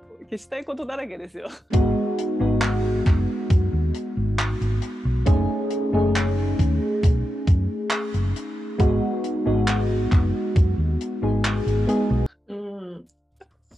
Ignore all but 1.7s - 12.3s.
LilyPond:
<<
  \new Staff \with { instrumentName = "FM electric piano" } { \time 4/4 \key gis \phrygian \tempo 4 = 68 <gis b dis' fis'>8. <gis b dis' fis'>16 r2. | <a cis' dis' gis'>8. <a cis' dis' gis'>16 r2. | <gis b dis' fis'>8. <gis b dis' fis'>16 r4. r16 <gis b dis' gis'>8. <gis b dis' gis'>8 | }
  \new Staff \with { instrumentName = "Fingered electric bass" } { \clef bass \time 4/4 \key gis \phrygian gis,,16 r8 gis,,8. fis,,16 r16 fis,16 dis,16 r16 gis,,8 gis,,16 r16 b,,16 | fis,,16 r8 fis,,8. dis,16 r16 b,,16 r16 fis,16 r8 fis,,16 r8 | gis,,16 r8 gis,,8. fis,,16 r16 fis,16 dis,16 r16 gis,,8 gis,,16 r16 b,,16 | }
  \new DrumStaff \with { instrumentName = "Drums" } \drummode { \time 4/4 <hh bd>8 hh8 <hc hh>8 <hc hh bd>8 <hh bd>8 hh8 <hc hh>16 hh16 hh8 | <hh bd>8 hh8 <hc hh>8 <hh bd>8 <hh bd>8 <hh bd>8 <hc hh>16 hh16 hh8 | <hh bd>8 hh8 <hc hh>8 <hc hh bd>8 <hh bd>8 hh8 <hc hh>16 hh16 hh8 | }
>>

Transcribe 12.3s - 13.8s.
うん。